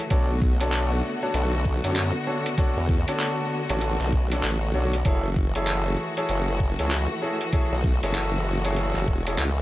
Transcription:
Already playing: A3
0.10 B1 D3 B3 D4 F#4 A4 C#5, kick, closed hi-hat
0.42 kick
0.60 D4 F#4 A4 C#5, closed hi-hat
0.72 clap, closed hi-hat
1.23 D4 F#4 A4 C#5
1.34 B1, closed hi-hat
1.65 kick
1.84 F#2 D4 F#4 A4 C#5, closed hi-hat
1.96 clap, closed hi-hat
2.27 D4 F#4 A4 C#5
2.46 closed hi-hat
2.58 D4 F#4 A4 C#5, kick, closed hi-hat
2.77 E2
2.89 kick
3.08 D4 F#4 A4 C#5, closed hi-hat
3.19 clap, closed hi-hat
3.70 A1 D4 F#4 A4 C#5, closed hi-hat
3.81 closed hi-hat
4.00 B1, clap
4.13 kick
4.32 D4 F#4 A4 C#5, closed hi-hat
4.43 A1, clap, closed hi-hat
4.74 B1 D4 F#4 A4 C#5
4.93 closed hi-hat
5.05 F#1 E3 A3 E4 F#4 G#4 A4 C#5, kick, closed hi-hat
5.36 kick
5.55 E4 G#4 A4 C#5, closed hi-hat
5.67 clap, closed hi-hat
6.17 E4 G#4 A4 C#5, closed hi-hat
6.29 F#1, closed hi-hat
6.60 kick
6.79 C#2 E4 G#4 A4 C#5, closed hi-hat
6.91 clap, closed hi-hat
7.22 E4 G#4 A4 C#5
7.41 closed hi-hat
7.53 E4 G#4 A4 C#5, kick, closed hi-hat
7.72 B1
7.84 kick
8.03 F#1 E4 G#4 A4 C#5, closed hi-hat
8.15 clap, closed hi-hat
8.65 E4 G#4 A4 C#5, closed hi-hat
8.76 closed hi-hat
8.96 F#1, clap
9.08 E1, kick
9.27 E4 G#4 A4 C#5, closed hi-hat
9.38 C#2, clap, closed hi-hat

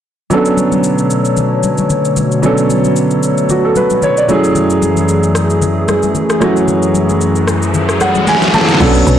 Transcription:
0.30 B2 D3 F#3 A3 B3 C#4 D4 A4 C#5, low conga, shaker
0.45 shaker
0.57 high conga, shaker
0.72 high conga, shaker
0.84 shaker
0.98 shaker
1.11 shaker
1.25 shaker
1.37 low conga, shaker
1.63 high conga, shaker
1.78 high conga, shaker
1.90 low conga, shaker
2.05 shaker
2.17 high conga, low conga, shaker
2.32 shaker
2.42 F#3 B3 C#4 D4 A4, low conga, shaker
2.58 shaker
2.70 high conga, shaker
2.84 high conga, shaker
2.96 shaker
3.11 shaker
3.23 shaker
3.38 shaker
3.49 F#4, low conga, shaker
3.65 A4
3.76 B4, high conga, shaker
3.90 high conga, shaker
4.02 C#5, low conga, shaker
4.17 D5, shaker
4.28 F#2 E3 F#3 A3 C#4 E4 G#4, high conga, low conga, shaker
4.44 shaker
4.55 low conga, shaker
4.70 shaker
4.82 high conga, shaker
4.97 high conga, shaker
5.09 shaker
5.23 shaker
5.35 cross-stick, shaker
5.50 shaker
5.62 low conga, shaker
5.88 cross-stick, high conga, shaker
6.03 high conga, shaker
6.15 low conga, shaker
6.30 cross-stick, shaker
6.40 F#3 A3 C#4 E4 F#4, cross-stick, high conga, low conga, shaker
6.57 shaker
6.68 riser, low conga, shaker
6.83 shaker
6.95 high conga, shaker
7.09 high conga, shaker
7.21 shaker
7.36 shaker
7.47 cross-stick, shaker
7.62 shaker
7.74 low conga, shaker
7.89 cross-stick, shaker
8.01 F#5, cross-stick, high conga, shaker
8.15 high conga, shaker
8.27 G#5, snare, low conga, shaker
8.35 snare
8.42 snare, shaker
8.48 snare
8.54 F#3 A3 C#4 E4 G#4 A5, snare, high conga, low conga, shaker
8.61 snare
8.69 snare, shaker
8.75 snare
8.80 B1 D3 F#3 B3 C#4 D4 A4 B4 C#5 A5, kick, crash, shaker
8.95 shaker
9.07 B1, shaker

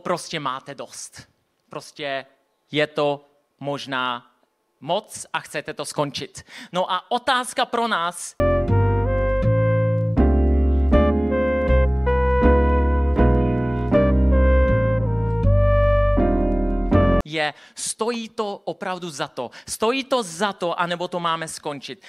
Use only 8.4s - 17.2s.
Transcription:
Already playing: F1 F3 C4 D4 F4 G4 D5
8.68 G1 A#4
9.06 C5
9.42 A1 C5
10.17 C#2 A3 C4 D4 F4 G4
10.91 D2 G#3 C4 D4 F4 G#4 D5
11.30 C5
11.68 C2 C5
12.06 B4
12.41 C#2 G#3 B3 D#4 F4 B4
13.16 B1 G#3 B3 D#4 F4 B4
13.91 C2 G3 C4 D4 D#4 A#4 D5
14.31 C5
14.68 A1
15.00 C5
15.06 A#4
15.43 G1 D5
16.17 E1 G3 C4 D4 D#4 F4
16.91 F1 G3 C4 D#4 F4 A4 D5

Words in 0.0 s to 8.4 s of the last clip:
prostě máte dost. Prostě je to možná moc a chcete to skončit. No a otázka pro nás